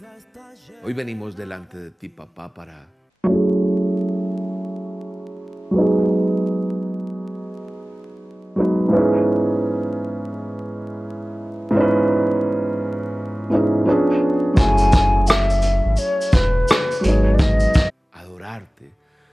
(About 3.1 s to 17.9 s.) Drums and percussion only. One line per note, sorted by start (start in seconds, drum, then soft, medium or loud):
14.57 kick medium
14.57 shaker soft
14.78 shaker soft
14.92 kick medium
14.92 closed hi-hat medium
14.92 shaker soft
15.27 cross-stick loud
15.27 shaker medium
15.50 shaker soft
15.62 closed hi-hat medium
15.62 shaker soft
15.97 shaker medium
16.21 shaker soft
16.32 kick medium
16.32 closed hi-hat medium
16.32 shaker soft
16.68 cross-stick loud
16.68 shaker medium
16.91 shaker soft
17.04 closed hi-hat medium
17.04 shaker soft
17.39 kick loud
17.39 shaker soft
17.60 shaker soft
17.74 kick medium
17.74 closed hi-hat medium
17.74 shaker soft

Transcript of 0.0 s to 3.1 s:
Hoy venimos delante de ti, papá, para